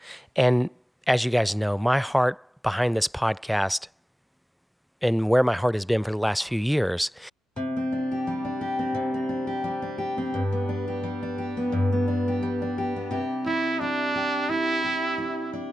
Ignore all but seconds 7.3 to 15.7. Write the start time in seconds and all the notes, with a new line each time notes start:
7.56 C3
7.77 C4
7.92 D4
8.12 G4
8.27 G3
8.45 D4
8.61 G4
8.79 C4
8.95 C3
9.14 C4
9.29 D4
9.47 G4
9.64 G3
9.82 D4
9.98 G4
10.18 C4
10.34 G2
10.52 B3
10.69 D4
10.88 G4
11.03 G3
11.23 D4
11.38 G4
11.57 B3
11.72 G2
11.92 B3
12.08 D4
12.28 G4
12.43 G3
12.62 D4
12.78 G4
12.96 B3
13.11 C3 G4
13.46 E4
13.80 D4
14.16 G4
14.49 E4
14.84 G4
15.18 E4
15.53 D4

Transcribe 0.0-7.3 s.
And as you guys know, my heart behind this podcast and where my heart has been for the last few years